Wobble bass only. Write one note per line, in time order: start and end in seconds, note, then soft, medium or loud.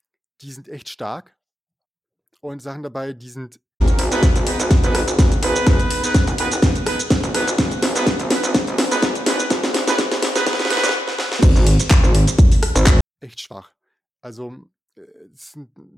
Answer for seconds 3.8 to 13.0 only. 3.80 4.09 G#1 medium
4.12 4.33 G#1 medium
4.36 4.58 G#1 medium
4.60 4.93 G#1 loud
4.95 5.17 G#1 medium
5.19 5.41 G#1 loud
5.43 5.78 G#1 loud
6.28 6.73 F#1 loud
7.24 7.45 G#1 loud
7.47 7.57 G#1 loud
7.58 7.93 G#1 loud
7.95 8.17 G#1 loud
8.19 8.41 G#1 medium
8.43 8.77 G#1 loud
8.78 9.01 G#1 loud
9.02 9.25 G#1 loud
9.26 9.61 G#1 loud
9.63 10.09 G#1 medium
10.12 10.33 G#1 loud
10.84 10.95 A#1 medium
11.43 11.54 G#1 loud
11.56 11.77 G#1 loud
12.04 12.25 G#1 loud
12.75 13.01 G#1 loud